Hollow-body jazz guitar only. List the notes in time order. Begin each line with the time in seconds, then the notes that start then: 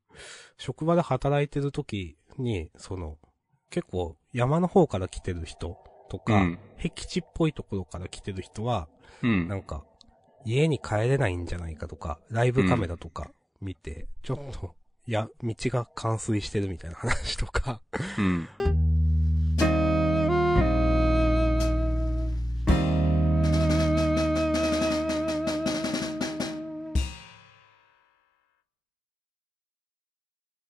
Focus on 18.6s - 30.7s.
19.60 D#3 G3 C4 F4
20.55 G3 C4 F4
22.67 D#3 G3 C4 F4